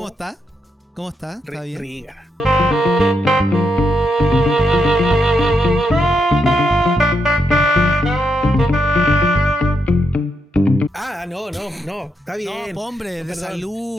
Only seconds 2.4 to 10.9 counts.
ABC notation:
X:1
M:4/4
L:1/16
Q:"Swing 16ths" 1/4=113
K:Gm
V:1 name="Tenor saxophone"
C2 B,2 B,2 C2 B,8- | B,8- B,2 F4 F2- | F2 D2 D2 D4 C4 B, D- | D6- D z8 z |]
V:2 name="Clean electric guitar" clef=bass
z F, D, F,2 z D,2 F,2 D,2 z D, C, D, | z F, D, F,2 z D,2 F,2 D,2 z D, C, D, | z F, z F,2 z D,2 F,2 D,2 z D, C, D, | z F, D, F,2 z D,2 F,2 D,2 z D, C, D, |]
V:3 name="Fingered electric bass" clef=bass
G,,,2 z2 G,,3 G,,3 G,,,2 z G,,,2 z | G,,,4 G,,,3 G,,,2 z F,,,2 z D,,2 z | G,,, z B,,,3 F,,,2 z G,,,4- G,,, C,, G,,,2- | G,,,2 G,,, z G,,, z G,,,2 F,,,2 z3 G,,2 z |]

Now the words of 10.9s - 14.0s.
Ah, no, no, no, está bien. No, po, hombre, de Perdón, salud.